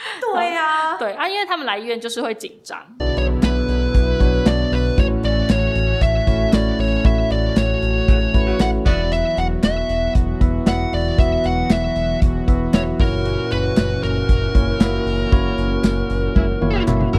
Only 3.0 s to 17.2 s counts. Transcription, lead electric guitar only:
3.00 3.16 D5 medium
3.18 3.25 C#5 medium
3.44 4.50 B4 medium
4.47 4.73 D5 loud
4.73 4.99 B4 medium
4.99 5.06 C#5 loud
5.25 5.51 D5 medium
5.51 6.02 C#5 medium
6.03 6.50 E5 loud
6.54 6.78 D5 loud
6.80 7.05 C#5 loud
7.06 7.31 E5 loud
7.32 7.57 D5 loud
7.58 8.64 C#5 medium
8.61 8.68 F#5 loud
8.87 9.12 D5 loud
9.13 9.39 E5 loud
9.38 9.45 F#5 loud
9.64 10.12 E5 medium
10.68 10.92 F#5 loud
10.94 11.19 D5 medium
11.20 11.46 E5 loud
11.46 11.72 F#5 loud
11.71 12.19 E5 medium
12.74 12.81 C#5 loud
13.00 13.51 A#4 loud
13.52 14.03 B4 loud
14.03 16.84 A#4 medium

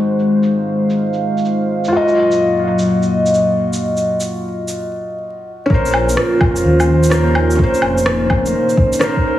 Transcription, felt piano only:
0.00 1.89 G#3 medium
0.00 1.91 F#4 medium
0.00 1.93 C5 medium
1.88 5.66 F4 medium
1.93 5.68 F#4 medium
1.93 5.70 D#5 medium
5.66 7.08 C#4 medium
5.70 7.10 A#4 medium
5.74 7.12 C5 medium
7.10 7.54 C#4 medium
7.10 7.57 A#4 medium
7.10 7.58 C5 medium
7.55 8.97 C#4 medium
7.59 8.99 A#4 medium
7.63 9.01 C5 medium
8.99 9.38 C#4 medium
8.99 9.38 A#4 medium
8.99 9.38 C5 loud

